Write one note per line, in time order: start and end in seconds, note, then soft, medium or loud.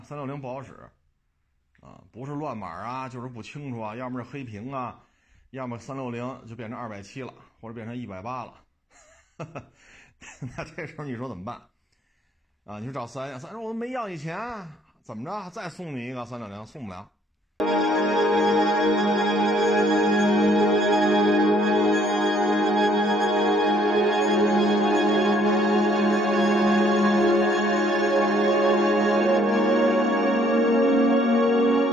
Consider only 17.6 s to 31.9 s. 17.60 28.78 G#3 medium
17.60 30.08 D#4 medium
17.60 31.92 F#4 medium
17.60 28.80 G#4 medium
17.60 23.42 A#4 medium
17.60 18.23 C#5 medium
17.60 28.80 G#5 medium
22.85 28.78 F4 medium
23.28 31.92 C#5 medium
28.80 31.92 A#3 medium
29.32 31.92 C#4 medium